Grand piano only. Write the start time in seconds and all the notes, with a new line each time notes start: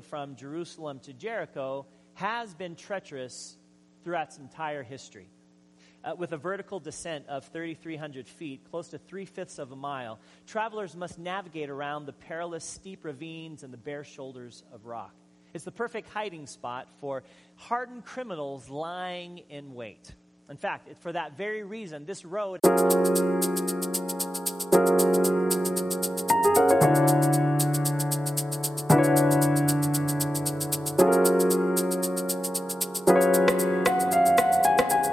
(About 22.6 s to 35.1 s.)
22.64 F#3 C#4 F4 G#4 A#4
24.72 F#3 C#4 F4 G#4 A#4
26.30 A#5
26.44 G#4
26.56 C#4 A#4 F#5
26.70 F4 C#5
26.81 D3 D4 E4 F#4 C#5
28.90 D3 D4 E4 F#4 B4
28.98 C#5
30.98 F#3 C#4 F4 G#4 A4
31.07 A#4
33.07 F#3 C#4 F4 G#4 B4
33.16 C#5
33.87 F#5
34.13 F5
34.39 F#5
34.65 G#5
34.91 G#5